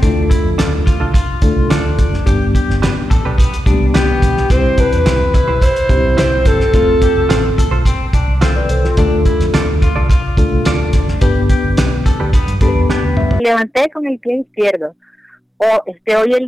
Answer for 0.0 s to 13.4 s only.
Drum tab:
HH |x-x-x-x-x-x-x-x-|x-x-x-x-xxx-x-x-|x-xxx-x-xxx-x-x-|x-x-x-x-x-x-x-x-|
SD |----o-------o--o|---oo-------o--o|----o-------o-oo|----o-------o--o|
T2 |----------------|----------------|----------------|----------------|
FT |----------------|----------------|----------------|----------------|
BD |o-o---o-o-o---o-|o-o---o-o-o---o-|o-o---o-o-o---o-|o-o---o-o-o-----|

HH |x-xxx-x-x-x-x-x-|x-x-x-x-xxx-----|
SD |---oo-------o-oo|----o-------o---|
T2 |----------------|--------------o-|
FT |----------------|---------------o|
BD |o-o---o-o-o---o-|o-o---o-o-o-----|